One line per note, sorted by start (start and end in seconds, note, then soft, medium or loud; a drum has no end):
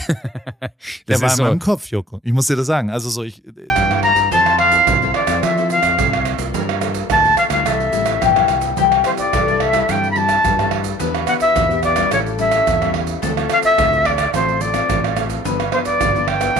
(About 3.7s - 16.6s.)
3.70 3.84 G3 medium
3.70 3.84 A#3 medium
3.70 3.85 E4 medium
3.70 4.31 D5 loud
3.70 3.99 G5 loud
3.75 4.11 G2 loud
3.75 4.29 G2 medium
3.75 pandeiro medium
3.75 tamborim medium
3.75 shaker medium
3.75 surdo loud
3.91 4.28 G3 medium
3.91 4.28 A#3 medium
3.91 4.28 E4 medium
3.91 pandeiro soft
3.91 tamborim medium
3.91 shaker soft
4.02 4.29 A#5 loud
4.02 pandeiro medium
4.02 tamborim medium
4.16 4.28 G2 medium
4.16 pandeiro medium
4.16 shaker medium
4.16 surdo soft
4.31 4.79 F2 medium
4.31 4.85 F3 medium
4.31 4.58 C4 medium
4.31 4.58 E4 medium
4.31 4.58 A4 medium
4.31 6.61 C5 loud
4.31 4.58 A5 medium
4.31 pandeiro medium
4.31 shaker medium
4.31 surdo medium
4.46 pandeiro soft
4.46 tamborim medium
4.46 shaker soft
4.58 5.11 F5 loud
4.58 pandeiro medium
4.58 tamborim medium
4.72 4.96 C4 medium
4.72 4.96 E4 medium
4.72 4.96 A4 medium
4.72 pandeiro medium
4.72 shaker medium
4.72 surdo soft
4.87 5.11 C2 medium
4.87 5.41 C3 medium
4.87 pandeiro medium
4.87 tamborim medium
4.87 shaker medium
4.87 surdo loud
5.02 5.25 C4 medium
5.02 5.25 E4 medium
5.02 5.26 A4 medium
5.02 pandeiro soft
5.02 shaker soft
5.14 5.45 D5 medium
5.14 pandeiro medium
5.14 tamborim medium
5.27 5.40 F2 loud
5.27 5.52 C4 medium
5.27 5.52 E4 medium
5.27 5.52 A4 medium
5.27 pandeiro medium
5.27 tamborim medium
5.27 shaker medium
5.27 surdo soft
5.43 5.78 F3 loud
5.43 5.96 F3 medium
5.43 5.70 E5 medium
5.43 pandeiro medium
5.43 tamborim medium
5.43 shaker medium
5.43 surdo medium
5.57 5.95 C4 medium
5.57 5.95 E4 medium
5.57 5.95 A4 medium
5.57 pandeiro soft
5.57 shaker soft
5.70 6.23 F5 medium
5.70 pandeiro medium
5.70 shaker medium
5.83 5.95 F2 medium
5.83 pandeiro medium
5.83 tamborim medium
5.83 shaker medium
5.83 surdo soft
5.99 6.34 C2 loud
5.99 6.52 C3 medium
5.99 6.36 C4 medium
5.99 6.37 E4 medium
5.99 6.37 A4 medium
5.99 pandeiro medium
5.99 tamborim medium
5.99 shaker medium
5.99 surdo loud
6.13 pandeiro soft
6.13 tamborim medium
6.13 shaker soft
6.25 pandeiro medium
6.25 tamborim medium
6.25 shaker medium
6.38 6.51 C2 medium
6.38 6.80 A#3 medium
6.38 6.80 F4 medium
6.38 pandeiro medium
6.38 shaker medium
6.38 surdo soft
6.54 7.02 G2 medium
6.54 7.08 G3 medium
6.54 7.66 A#4 medium
6.54 pandeiro medium
6.54 shaker medium
6.54 surdo medium
6.69 pandeiro soft
6.69 tamborim medium
6.69 shaker soft
6.81 7.08 A#3 medium
6.81 7.08 F4 medium
6.81 7.08 A4 medium
6.81 pandeiro medium
6.81 tamborim medium
6.81 shaker medium
6.94 pandeiro medium
6.94 shaker medium
6.94 surdo soft
7.10 7.34 D2 medium
7.10 7.63 D3 medium
7.10 7.37 A5 loud
7.10 pandeiro medium
7.10 tamborim medium
7.10 shaker medium
7.10 surdo loud
7.25 7.48 A#3 medium
7.25 7.48 F4 medium
7.25 7.48 A4 medium
7.25 pandeiro soft
7.25 shaker soft
7.37 7.43 F5 medium
7.37 pandeiro medium
7.37 tamborim medium
7.37 shaker medium
7.50 7.63 D2 medium
7.50 7.88 G3 medium
7.50 7.89 A#3 medium
7.50 7.89 E4 medium
7.50 7.68 F5 medium
7.50 pandeiro medium
7.50 tamborim medium
7.50 shaker medium
7.50 surdo soft
7.65 7.90 C2 loud
7.65 8.19 C3 medium
7.65 8.21 A4 medium
7.65 8.50 E5 medium
7.65 pandeiro medium
7.65 tamborim medium
7.65 shaker medium
7.65 surdo medium
7.80 pandeiro soft
7.80 shaker soft
7.92 8.19 A1 medium
7.92 8.31 G3 medium
7.92 8.31 A#3 medium
7.92 8.31 E4 medium
7.92 pandeiro medium
7.92 shaker medium
8.06 pandeiro medium
8.06 tamborim medium
8.06 shaker medium
8.06 surdo soft
8.21 8.47 A#1 medium
8.21 8.75 G2 medium
8.21 8.74 G4 medium
8.21 pandeiro medium
8.21 tamborim medium
8.21 shaker medium
8.21 surdo loud
8.36 8.73 G3 medium
8.36 8.74 A#3 medium
8.36 8.74 E4 medium
8.36 pandeiro soft
8.36 tamborim medium
8.36 shaker soft
8.48 8.74 C2 medium
8.48 pandeiro medium
8.48 tamborim medium
8.48 shaker medium
8.61 pandeiro medium
8.61 shaker medium
8.61 surdo soft
8.77 9.01 C2 medium
8.77 9.31 C3 medium
8.77 9.01 G3 medium
8.77 9.01 A3 medium
8.77 9.01 E4 medium
8.77 9.33 G4 medium
8.77 pandeiro medium
8.77 shaker medium
8.77 surdo medium
8.92 pandeiro soft
8.92 tamborim medium
8.92 shaker soft
9.04 9.42 G3 soft
9.04 9.43 A3 soft
9.04 9.43 E4 medium
9.04 9.11 C5 medium
9.04 pandeiro medium
9.04 tamborim medium
9.04 shaker medium
9.17 9.63 D5 medium
9.17 pandeiro medium
9.17 shaker medium
9.17 surdo soft
9.33 9.81 C2 medium
9.33 9.86 G2 medium
9.33 11.06 A4 medium
9.33 pandeiro medium
9.33 tamborim medium
9.33 shaker medium
9.33 surdo loud
9.48 9.71 G3 medium
9.48 9.71 A3 medium
9.48 9.71 E4 medium
9.48 pandeiro soft
9.48 shaker soft
9.60 9.92 E5 medium
9.60 pandeiro medium
9.60 tamborim medium
9.60 surdo soft
9.73 9.84 G3 medium
9.73 9.84 A3 medium
9.73 9.84 E4 medium
9.73 pandeiro medium
9.73 tamborim medium
9.73 shaker medium
9.73 surdo soft
9.89 10.36 G2 loud
9.89 10.42 C3 medium
9.89 10.12 G3 medium
9.89 10.13 A3 medium
9.89 10.13 E4 medium
9.89 10.10 G5 medium
9.89 pandeiro medium
9.89 tamborim medium
9.89 shaker medium
9.89 surdo medium
10.04 pandeiro soft
10.04 shaker soft
10.10 10.18 B5 medium
10.16 10.54 G3 medium
10.16 10.54 A3 medium
10.16 10.54 E4 medium
10.16 10.72 A5 loud
10.16 pandeiro medium
10.29 pandeiro medium
10.29 tamborim medium
10.29 shaker medium
10.29 surdo soft
10.45 10.98 G2 medium
10.45 10.92 G2 medium
10.45 pandeiro medium
10.45 tamborim medium
10.45 shaker medium
10.45 surdo loud
10.59 10.96 G3 medium
10.59 10.96 A3 medium
10.59 10.97 E4 medium
10.59 pandeiro soft
10.59 tamborim medium
10.59 shaker soft
10.71 pandeiro medium
10.71 tamborim medium
10.84 pandeiro medium
10.84 shaker medium
10.84 surdo soft
10.99 11.24 E2 medium
10.99 11.53 E3 medium
10.99 11.24 B3 medium
10.99 11.24 D4 medium
10.99 11.24 G4 medium
10.99 12.15 B4 loud
10.99 pandeiro medium
10.99 shaker medium
10.99 surdo medium
11.15 pandeiro soft
11.15 tamborim medium
11.15 shaker soft
11.27 11.65 B3 medium
11.27 11.65 D4 medium
11.27 11.66 G4 medium
11.27 11.33 F#5 medium
11.27 pandeiro medium
11.27 tamborim medium
11.27 shaker medium
11.40 11.80 E5 loud
11.40 pandeiro medium
11.40 shaker medium
11.40 surdo soft
11.56 12.03 E2 medium
11.56 12.09 B2 medium
11.56 pandeiro medium
11.56 tamborim medium
11.56 shaker medium
11.56 surdo loud
11.70 11.94 B3 medium
11.70 11.94 D4 medium
11.70 11.94 G4 medium
11.70 pandeiro soft
11.70 shaker soft
11.83 12.10 D5 medium
11.83 pandeiro medium
11.83 tamborim medium
11.83 shaker medium
11.83 surdo soft
11.96 12.34 G3 medium
11.96 12.35 C#4 medium
11.96 12.35 E4 medium
11.96 pandeiro medium
11.96 tamborim medium
11.96 shaker medium
11.96 surdo soft
12.11 12.59 A1 medium
12.11 12.65 A2 medium
12.11 13.21 A4 medium
12.11 12.18 C#5 medium
12.11 pandeiro medium
12.11 tamborim medium
12.11 shaker medium
12.11 surdo medium
12.26 pandeiro soft
12.26 shaker soft
12.38 12.65 G3 medium
12.38 12.65 C#4 medium
12.38 12.66 E4 medium
12.38 12.91 E5 medium
12.38 pandeiro medium
12.38 shaker medium
12.51 pandeiro medium
12.51 tamborim medium
12.51 shaker medium
12.51 surdo soft
12.67 13.15 E2 medium
12.67 13.20 E3 medium
12.67 pandeiro medium
12.67 tamborim medium
12.67 shaker medium
12.67 surdo loud
12.82 13.19 G3 medium
12.82 13.19 C#4 medium
12.82 13.19 E4 medium
12.82 pandeiro soft
12.82 tamborim medium
12.82 shaker soft
12.94 pandeiro medium
12.94 tamborim medium
13.07 pandeiro medium
13.07 shaker medium
13.07 surdo soft
13.22 13.46 D2 loud
13.22 13.76 D3 medium
13.22 13.31 A3 medium
13.22 13.32 C4 medium
13.22 13.32 F4 medium
13.22 15.51 A4 medium
13.22 pandeiro medium
13.22 shaker medium
13.22 surdo medium
13.37 13.74 A3 medium
13.37 13.75 C4 medium
13.37 13.75 F4 medium
13.37 pandeiro soft
13.37 tamborim medium
13.37 shaker soft
13.50 13.58 F5 loud
13.50 pandeiro medium
13.50 tamborim medium
13.50 shaker medium
13.63 14.07 E5 loud
13.63 pandeiro medium
13.63 shaker medium
13.63 surdo soft
13.78 14.26 D2 medium
13.78 14.31 A2 medium
13.78 14.14 A3 medium
13.78 14.14 C4 medium
13.78 14.14 F4 medium
13.78 pandeiro medium
13.78 tamborim medium
13.78 shaker medium
13.78 surdo loud
13.93 pandeiro soft
13.93 shaker soft
14.05 14.34 D5 medium
14.05 pandeiro medium
14.05 tamborim medium
14.05 surdo soft
14.18 pandeiro medium
14.18 tamborim medium
14.18 shaker medium
14.18 surdo soft
14.34 14.81 A1 medium
14.34 14.87 D3 medium
14.34 14.57 A3 medium
14.34 14.57 C4 medium
14.34 14.58 F4 medium
14.34 14.62 C5 medium
14.34 pandeiro medium
14.34 tamborim medium
14.34 shaker medium
14.34 surdo medium
14.48 pandeiro soft
14.48 shaker soft
14.61 14.71 A3 medium
14.61 14.71 C4 medium
14.61 14.71 F4 medium
14.61 15.17 D5 medium
14.61 pandeiro medium
14.61 shaker medium
14.73 15.12 A3 medium
14.73 15.12 C4 medium
14.73 15.12 F4 medium
14.73 pandeiro medium
14.73 tamborim medium
14.73 shaker medium
14.73 surdo soft
14.89 15.37 A1 medium
14.89 15.42 A2 medium
14.89 pandeiro medium
14.89 tamborim medium
14.89 shaker medium
14.89 surdo loud
15.04 pandeiro soft
15.04 tamborim medium
15.04 shaker soft
15.16 15.42 A3 medium
15.16 15.42 C4 medium
15.16 15.43 F4 medium
15.16 pandeiro medium
15.16 tamborim medium
15.16 shaker medium
15.30 pandeiro medium
15.30 shaker medium
15.30 surdo soft
15.44 15.69 G1 medium
15.44 15.97 G2 medium
15.44 15.61 F3 medium
15.44 15.61 B3 medium
15.44 15.61 D4 medium
15.44 16.60 B4 medium
15.44 pandeiro medium
15.44 shaker medium
15.44 surdo medium
15.60 pandeiro soft
15.60 tamborim medium
15.60 shaker soft
15.71 16.09 F3 medium
15.71 16.09 B3 medium
15.71 16.10 D4 medium
15.71 15.78 C5 medium
15.71 pandeiro medium
15.71 tamborim medium
15.85 16.29 D5 medium
15.85 pandeiro medium
15.85 shaker medium
15.85 surdo soft
16.00 16.48 G1 loud
16.00 16.53 D3 medium
16.00 pandeiro medium
16.00 tamborim medium
16.00 shaker medium
16.00 surdo loud
16.15 16.38 F3 medium
16.15 16.38 B3 medium
16.15 16.38 D4 medium
16.15 pandeiro soft
16.15 shaker soft
16.27 16.60 G5 medium
16.27 pandeiro medium
16.27 tamborim medium
16.40 16.50 F3 medium
16.40 16.51 B3 medium
16.40 16.51 D4 medium
16.40 pandeiro medium
16.40 tamborim medium
16.40 shaker medium
16.40 surdo soft
16.55 16.60 D2 medium
16.55 16.60 G2 medium
16.55 16.60 F3 medium
16.55 16.60 B3 medium
16.55 16.60 D4 medium
16.55 pandeiro medium
16.55 tamborim medium
16.55 shaker medium
16.55 surdo medium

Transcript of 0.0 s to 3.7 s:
das der war in so. meinem Kopf, Joko. Ich muss dir das sagen. Also so, ich,